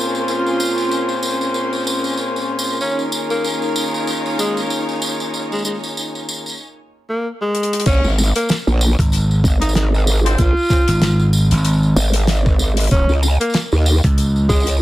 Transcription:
0.00 2.78 A#2 medium
0.00 2.77 C4 medium
0.00 2.78 C#4 medium
0.00 4.69 C#4 medium
0.00 2.78 F4 medium
0.00 2.78 G#4 medium
0.00 4.85 A#4 medium
0.00 2.77 C5 loud
0.00 6.60 G#5 medium
0.15 tambourine soft
0.28 1.18 F4 medium
0.28 tambourine soft
0.46 tambourine soft
0.60 tambourine medium
0.78 tambourine soft
0.91 tambourine soft
1.09 tambourine soft
1.23 tambourine medium
1.41 tambourine soft
1.54 tambourine soft
1.73 tambourine soft
1.75 tambourine soft
1.80 tambourine soft
1.82 tambourine soft
1.84 tambourine soft
1.87 tambourine medium
2.04 tambourine soft
2.18 tambourine soft
2.36 tambourine soft
2.59 tambourine medium
2.67 tambourine soft
2.80 6.60 D#3 medium
2.80 6.60 A#3 medium
2.80 6.60 C#4 medium
2.80 3.03 C#4 medium
2.80 6.60 D#4 medium
2.80 6.60 F4 medium
2.80 6.60 G#4 medium
2.80 6.60 A#4 loud
2.80 tambourine soft
2.95 6.60 C#5 medium
2.95 tambourine soft
3.12 tambourine medium
3.30 3.49 A#3 medium
3.30 tambourine soft
3.44 tambourine soft
3.62 tambourine soft
3.76 tambourine medium
3.94 tambourine soft
4.07 tambourine soft
4.26 tambourine soft
4.39 4.60 G#3 medium
4.39 tambourine medium
4.57 tambourine soft
4.70 tambourine soft
4.89 tambourine soft
5.02 tambourine medium
5.20 tambourine soft
5.34 tambourine soft
5.52 5.60 G#3 medium
5.52 tambourine soft
5.55 tambourine soft
5.59 tambourine soft
5.62 tambourine soft
5.65 5.77 G#3 medium
5.65 tambourine medium
5.65 tambourine soft
5.75 tambourine soft
5.79 tambourine soft
5.84 tambourine soft
5.97 tambourine soft
6.15 tambourine soft
6.29 tambourine medium
6.46 tambourine soft
6.49 tambourine soft
6.53 tambourine soft
6.55 tambourine soft
6.58 tambourine soft
7.10 7.28 A#3 medium
7.42 7.86 G#3 loud
7.55 closed hi-hat medium
7.63 closed hi-hat medium
7.73 closed hi-hat medium
7.80 closed hi-hat medium
7.86 8.01 A#1 loud
7.86 8.08 C#4 medium
7.86 kick loud
7.86 closed hi-hat medium
7.86 crash loud
7.86 tambourine soft
7.93 tambourine soft
7.97 tambourine soft
8.04 8.33 G#1 loud
8.04 tambourine soft
8.18 cross-stick soft
8.18 tambourine medium
8.36 8.54 A#3 loud
8.36 closed hi-hat medium
8.36 tambourine soft
8.49 snare loud
8.49 closed hi-hat medium
8.49 tambourine soft
8.67 8.96 A#1 medium
8.67 tambourine soft
8.81 tambourine medium
8.99 9.42 G#1 loud
8.99 kick loud
8.99 closed hi-hat medium
8.99 tambourine soft
9.12 closed hi-hat medium
9.12 tambourine soft
9.31 tambourine soft
9.44 10.37 G#1 loud
9.44 kick loud
9.44 cross-stick soft
9.44 tambourine medium
9.61 9.70 D#4 medium
9.61 closed hi-hat medium
9.61 tambourine soft
9.69 tambourine soft
9.75 9.87 D#4 medium
9.75 cross-stick soft
9.75 snare loud
9.75 closed hi-hat medium
9.94 tambourine soft
10.07 tambourine medium
10.25 10.40 C4 loud
10.25 10.40 C#4 medium
10.25 10.40 F4 medium
10.25 10.40 G#4 medium
10.25 10.40 C5 loud
10.25 closed hi-hat medium
10.25 tambourine soft
10.38 10.54 A#1 loud
10.38 11.28 F4 loud
10.38 kick loud
10.38 closed hi-hat medium
10.38 tambourine soft
10.57 tambourine soft
10.59 tambourine soft
10.61 tambourine soft
10.63 tambourine soft
10.65 tambourine soft
10.67 tambourine soft
10.69 10.82 C4 medium
10.69 10.82 C#4 medium
10.69 10.82 F4 medium
10.69 10.82 G#4 medium
10.69 10.82 C5 medium
10.69 kick loud
10.69 cross-stick soft
10.69 snare medium
10.69 tambourine soft
10.69 tambourine medium
10.88 11.49 G#1 loud
10.88 closed hi-hat medium
10.88 tambourine soft
11.02 snare loud
11.02 closed hi-hat medium
11.02 tambourine soft
11.19 tambourine soft
11.33 tambourine medium
11.51 11.94 G#1 loud
11.51 closed hi-hat medium
11.51 tambourine soft
11.58 tambourine soft
11.64 closed hi-hat medium
11.64 tambourine soft
11.73 tambourine soft
11.83 tambourine soft
11.96 12.89 G#1 medium
11.96 tambourine medium
12.13 closed hi-hat medium
12.13 tambourine soft
12.27 snare loud
12.27 closed hi-hat medium
12.27 tambourine soft
12.46 kick loud
12.46 cross-stick soft
12.46 tambourine soft
12.59 tambourine medium
12.77 closed hi-hat medium
12.77 tambourine soft
12.80 closed hi-hat medium
12.84 closed hi-hat medium
12.87 closed hi-hat soft
12.91 13.07 D#1 loud
12.91 13.13 C#4 loud
12.91 kick loud
12.91 closed hi-hat medium
12.91 tambourine soft
13.09 13.38 C#2 loud
13.09 tambourine soft
13.23 cross-stick soft
13.23 tambourine medium
13.40 13.59 A#3 loud
13.40 closed hi-hat medium
13.40 tambourine soft
13.50 tambourine soft
13.54 snare loud
13.54 closed hi-hat medium
13.54 tambourine soft
13.60 tambourine soft
13.72 14.01 D#2 loud
13.72 tambourine soft
13.86 tambourine medium
14.03 14.47 C#2 loud
14.03 kick loud
14.03 closed hi-hat medium
14.03 tambourine soft
14.18 closed hi-hat medium
14.18 tambourine soft
14.36 tambourine soft
14.49 14.81 C#2 medium
14.49 14.71 G#3 loud
14.49 kick loud
14.49 cross-stick soft
14.49 tambourine medium
14.56 tambourine soft
14.60 tambourine soft
14.67 closed hi-hat medium
14.67 tambourine soft
14.71 tambourine soft
14.77 tambourine soft

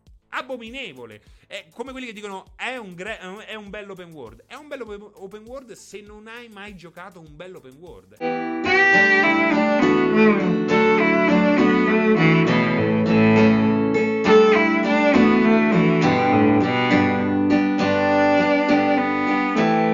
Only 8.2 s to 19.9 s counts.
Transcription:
8.20 8.65 E3 medium
8.20 8.64 B3 medium
8.20 8.64 E4 medium
8.20 8.62 G4 medium
8.64 8.93 B3 soft
8.64 8.94 E4 soft
8.64 8.93 G4 soft
8.64 9.24 G4 loud
8.92 9.83 D3 medium
8.92 9.51 G3 medium
8.92 9.52 A3 medium
8.92 9.53 D4 medium
8.92 9.53 G4 medium
9.23 9.54 E4 medium
9.52 9.82 G3 medium
9.52 9.81 A3 medium
9.52 9.81 D4 medium
9.52 9.81 G4 medium
9.80 10.42 D3 medium
9.80 10.42 E3 medium
9.80 10.43 A3 medium
9.80 10.10 B3 medium
9.80 10.41 D4 medium
9.80 10.39 F#4 medium
10.11 10.40 A3 loud
10.40 10.69 A3 soft
10.40 10.69 D4 soft
10.40 10.70 F#4 medium
10.68 11.29 D3 medium
10.68 11.27 F#3 medium
10.68 11.29 A3 medium
10.68 11.30 D4 medium
10.68 11.30 F#4 medium
10.68 11.01 A4 medium
11.00 11.29 E4 medium
11.28 11.58 F#3 soft
11.28 11.58 A3 medium
11.28 11.60 D4 medium
11.28 11.57 D4 medium
11.28 11.56 F#4 medium
11.58 12.19 D3 medium
11.58 12.18 F#3 medium
11.58 12.19 A3 medium
11.58 11.89 B3 medium
11.58 12.17 D4 medium
11.58 12.15 F#4 medium
11.88 12.17 A3 medium
12.16 12.46 E3 medium
12.16 12.47 A3 soft
12.16 12.48 D4 soft
12.16 12.47 F#4 soft
12.47 12.80 B2 medium
12.47 13.06 C#3 medium
12.47 13.05 E3 medium
12.47 13.06 A3 medium
12.47 13.07 C#4 medium
12.47 13.08 A4 medium
12.78 13.06 A2 medium
13.06 13.64 A2 loud
13.06 13.36 E3 medium
13.06 13.36 A3 medium
13.06 13.36 C#4 medium
13.06 13.35 A4 medium
13.36 13.96 C#3 medium
13.36 13.96 E3 medium
13.36 13.96 A3 medium
13.36 13.95 C#4 medium
13.36 13.93 A4 medium
13.94 14.24 A3 soft
13.94 14.25 C#4 soft
13.94 14.24 A4 medium
14.24 14.84 D3 medium
14.24 14.82 G3 medium
14.24 14.83 A3 medium
14.24 14.84 D4 medium
14.24 14.85 G4 medium
14.24 14.56 A4 medium
14.55 14.83 E4 medium
14.83 15.13 G3 medium
14.83 15.13 A3 medium
14.83 15.12 D4 medium
14.83 15.16 D4 medium
14.83 15.13 G4 medium
15.14 15.74 D3 medium
15.14 15.73 E3 medium
15.14 15.73 A3 medium
15.14 15.46 B3 medium
15.14 15.74 D4 medium
15.14 15.71 F#4 medium
15.44 15.76 A3 medium
15.72 16.06 E3 medium
15.72 16.02 A3 soft
15.72 16.02 D4 soft
15.72 16.02 F#4 medium
16.01 16.61 G2 medium
16.01 16.34 B2 medium
16.01 16.61 D3 medium
16.01 16.59 G3 medium
16.01 16.60 B3 medium
16.01 16.61 D4 medium
16.01 16.62 G4 medium
16.33 16.61 A2 medium
16.60 17.19 B2 loud
16.60 16.90 G3 medium
16.60 16.90 B3 medium
16.60 16.90 D4 medium
16.60 16.89 G4 medium
16.90 17.51 G2 medium
16.90 17.50 D3 medium
16.90 17.50 G3 medium
16.90 17.50 B3 medium
16.90 17.49 D4 medium
16.90 17.49 G4 medium
17.50 17.78 G3 soft
17.50 17.78 B3 medium
17.50 17.79 D4 medium
17.50 17.80 G4 medium
17.78 18.38 G2 medium
17.78 18.38 D3 medium
17.78 18.37 G3 medium
17.78 18.38 B3 medium
17.78 18.98 D4 medium
17.78 18.39 D4 medium
17.78 18.40 G4 medium
18.38 18.68 G3 medium
18.38 18.68 B3 medium
18.38 18.67 D4 medium
18.38 18.67 G4 medium
18.68 19.28 G2 medium
18.68 19.28 D3 medium
18.68 19.30 G3 medium
18.68 19.28 B3 medium
18.68 19.27 D4 medium
18.68 19.27 G4 medium
18.97 19.57 B3 medium
19.27 19.57 G3 soft
19.27 19.57 B3 soft
19.27 19.58 D4 soft
19.27 19.57 G4 soft
19.55 19.94 C3 medium
19.55 19.94 E3 medium
19.55 19.94 A3 medium
19.55 19.94 C4 medium
19.55 19.94 E4 medium
19.55 19.94 G4 medium

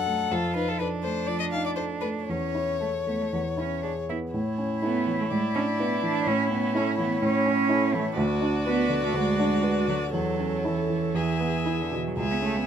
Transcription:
0.00 0.28 F#2 soft
0.00 0.34 D4 soft
0.00 0.21 A4 soft
0.00 0.33 A4 soft
0.00 0.33 F#5 medium
0.07 0.31 A3 soft
0.31 1.26 F2 soft
0.31 0.82 F4 soft
0.31 0.55 A4 medium
0.55 0.94 D#4 soft
0.55 0.70 B4 soft
0.68 0.79 A4 soft
0.79 2.31 D4 soft
0.79 1.19 A4 soft
0.79 0.88 B4 soft
1.03 1.43 A3 soft
1.03 1.28 C5 soft
1.27 1.68 F3 soft
1.27 1.39 D5 soft
1.40 1.45 D#5 soft
1.52 1.93 D#4 soft
1.52 1.65 F5 soft
1.66 1.71 D5 soft
1.76 2.18 A4 soft
1.76 1.84 C5 soft
2.01 2.28 A3 soft
2.01 2.09 B4 soft
2.25 3.30 E2 soft
2.25 4.04 C#5 soft
2.30 2.76 C#4 soft
2.55 2.96 E4 soft
2.80 2.89 A3 soft
2.80 3.22 A4 soft
3.07 3.33 A3 soft
3.07 3.23 B3 soft
3.22 3.32 A3 soft
3.32 4.31 E2 soft
3.32 3.40 B3 soft
3.57 3.82 C#4 soft
3.57 3.98 E4 soft
3.83 3.91 D4 soft
3.83 4.24 G#4 soft
4.09 4.34 B3 soft
4.09 4.18 E4 soft
4.33 5.28 A2 soft
4.33 8.14 E4 soft
4.33 5.32 C#5 soft
4.58 4.97 C#4 soft
4.82 5.22 B3 medium
4.82 5.04 E4 soft
4.82 5.05 A4 soft
5.06 5.31 E3 soft
5.20 5.31 A3 soft
5.31 6.24 A2 soft
5.31 5.40 G#3 soft
5.31 6.26 D5 soft
5.55 5.63 C#4 soft
5.55 5.94 D4 soft
5.79 6.02 B3 soft
5.79 6.01 E4 soft
5.79 6.01 B4 soft
6.02 6.27 E3 soft
6.02 6.29 D4 medium
6.26 7.20 A2 soft
6.26 6.50 C#4 medium
6.26 8.15 C#5 soft
6.51 6.77 B3 medium
6.51 6.89 C#4 soft
6.75 6.98 C#4 medium
6.75 6.96 E4 soft
6.75 6.97 A4 soft
6.98 7.23 E3 soft
6.98 7.23 B3 medium
7.22 8.15 A2 soft
7.22 7.96 C#4 medium
7.46 7.85 C#4 soft
7.69 7.91 E4 soft
7.69 7.92 A4 soft
7.94 8.18 E3 soft
7.94 8.19 A3 medium
8.17 9.11 D2 soft
8.17 10.09 F#4 soft
8.17 10.09 D5 soft
8.41 8.80 D4 soft
8.66 9.00 B3 medium
8.66 8.88 F#4 soft
8.66 8.88 B4 soft
8.89 9.29 D3 soft
9.04 9.17 A3 medium
9.14 10.10 D2 soft
9.14 9.89 G#3 medium
9.39 9.78 D4 soft
9.62 9.85 F#4 soft
9.62 9.85 B4 soft
9.88 10.13 D3 soft
9.88 9.97 F#3 soft
10.12 11.12 E2 soft
10.12 10.68 F#3 medium
10.12 11.17 A4 soft
10.12 11.17 C#5 soft
10.39 10.80 C#4 soft
10.65 11.82 E3 soft
10.65 10.87 E4 soft
10.65 10.88 A4 soft
10.89 11.15 E3 soft
11.14 12.14 E2 soft
11.14 11.97 G#4 soft
11.14 11.97 E5 soft
11.40 11.82 B3 soft
11.65 11.89 E4 soft
11.65 11.89 G#4 soft
11.81 11.95 D3 soft
11.92 12.17 B2 soft
11.92 12.08 E3 soft
12.07 12.17 F#3 soft
12.16 12.66 C#2 soft
12.16 12.23 G#3 soft
12.16 12.63 G#4 soft
12.16 12.64 E5 soft
12.32 12.36 B3 soft
12.42 12.58 A3 soft
12.42 12.66 C#4 soft
12.56 12.66 B3 soft

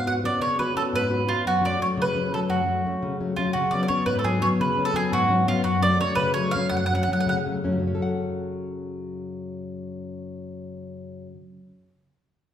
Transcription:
0.00 0.23 G#2 medium
0.06 0.23 B3 soft
0.06 0.23 C#4 soft
0.06 0.23 F#4 soft
0.06 0.12 F#5 medium
0.24 0.52 B3 medium
0.24 0.52 C#4 soft
0.24 0.52 F#4 medium
0.24 0.41 D5 medium
0.40 0.75 C#3 medium
0.40 0.59 C#5 medium
0.59 0.75 B3 soft
0.59 0.75 C#4 soft
0.59 0.75 F#4 soft
0.59 0.75 B4 medium
0.76 1.04 B3 medium
0.76 1.04 C#4 soft
0.76 1.04 F#4 medium
0.76 0.82 A4 medium
0.93 1.27 G#2 medium
0.93 1.30 B4 loud
1.10 1.25 B3 soft
1.10 1.26 C#4 soft
1.10 1.26 F#4 soft
1.27 1.41 B3 soft
1.27 1.42 C#4 medium
1.27 1.44 F4 medium
1.27 1.42 F#4 medium
1.45 1.79 F#2 medium
1.45 1.63 F#4 medium
1.61 1.78 F#3 soft
1.61 1.78 A3 soft
1.61 1.79 C#4 soft
1.61 1.80 D5 medium
1.79 2.08 F#3 soft
1.79 2.08 A3 soft
1.79 2.08 C#4 medium
1.79 1.87 C#5 medium
1.97 2.31 C#3 medium
2.02 2.32 B4 medium
2.15 2.31 F#3 soft
2.15 2.31 A3 soft
2.15 2.31 C#4 medium
2.32 2.60 F#3 medium
2.32 2.60 A3 soft
2.32 2.60 C#4 soft
2.32 2.39 A4 medium
2.49 2.83 F#2 medium
2.49 3.16 F#4 medium
2.66 2.84 F#3 soft
2.66 2.85 A3 soft
2.66 2.85 C#4 soft
2.85 3.13 F#3 soft
2.85 3.14 A3 soft
2.85 3.14 C#4 medium
3.02 3.37 C#3 medium
3.20 3.36 F#3 soft
3.20 3.37 A3 soft
3.20 3.37 C#4 soft
3.36 3.51 F#3 medium
3.36 3.52 A3 soft
3.36 3.52 C#4 soft
3.36 3.53 F4 medium
3.53 3.89 C#3 medium
3.53 3.73 F#4 medium
3.71 3.89 F#3 soft
3.71 3.88 B3 soft
3.71 3.89 C#4 soft
3.71 3.82 D5 medium
3.83 3.88 D5 medium
3.88 4.18 F#3 medium
3.88 4.18 B3 soft
3.88 4.18 C#4 medium
3.88 4.05 C#5 medium
4.06 4.41 G#2 medium
4.06 4.18 B4 medium
4.19 4.24 A4 medium
4.24 4.40 F#3 soft
4.24 4.40 B3 soft
4.24 4.41 C#4 medium
4.24 4.43 G#4 medium
4.41 4.70 F#3 medium
4.41 4.70 B3 soft
4.41 4.70 C#4 medium
4.41 4.47 C#5 medium
4.60 4.94 C#3 medium
4.60 4.85 B4 medium
4.78 4.93 F#3 soft
4.78 4.93 B3 soft
4.78 4.93 C#4 medium
4.85 4.95 A4 medium
4.94 5.22 F#3 soft
4.94 5.22 B3 soft
4.94 5.22 C#4 medium
4.94 5.11 G#4 medium
5.12 5.46 G#2 medium
5.12 5.48 F#4 medium
5.29 5.45 F#3 soft
5.29 5.46 B3 soft
5.29 5.46 C#4 medium
5.46 5.61 F#3 soft
5.46 5.61 B3 medium
5.46 5.61 C#4 medium
5.46 5.63 F4 medium
5.64 5.98 F#2 medium
5.64 5.81 F#4 medium
5.81 5.99 F#3 medium
5.81 6.00 A3 soft
5.81 6.00 C#4 soft
5.81 5.99 D5 loud
6.00 6.28 F#3 soft
6.00 6.29 A3 soft
6.00 6.29 C#4 medium
6.00 6.15 C#5 loud
6.15 6.52 C#3 medium
6.15 6.33 B4 medium
6.34 6.54 F#3 soft
6.34 6.55 A3 soft
6.34 6.55 C#4 soft
6.34 6.53 C#5 medium
6.51 6.83 F#3 medium
6.51 6.68 F5 medium
6.56 6.84 A3 soft
6.56 6.84 C#4 medium
6.69 7.07 F#2 medium
6.69 6.75 F#5 medium
6.77 6.85 F#5 medium
6.86 6.93 F#5 medium
6.91 7.08 F#3 soft
6.91 7.08 A3 soft
6.91 7.07 C#4 soft
6.91 7.02 F#5 medium
7.03 7.10 F#5 medium
7.08 7.39 F#3 medium
7.08 7.39 A3 soft
7.08 7.38 C#4 medium
7.13 7.19 F#5 medium
7.20 7.26 F#5 medium
7.26 7.64 C#3 medium
7.26 7.35 F#5 medium
7.46 7.63 F#3 soft
7.46 7.63 A3 soft
7.46 7.63 C#4 soft
7.64 11.27 F#2 medium
7.64 7.78 F#3 medium
7.64 7.80 A3 soft
7.64 7.80 C#4 medium
7.72 11.33 C#3 medium
7.80 11.40 F#3 medium
7.87 11.48 C#4 medium
7.95 11.56 A4 soft
8.02 11.63 F#5 medium

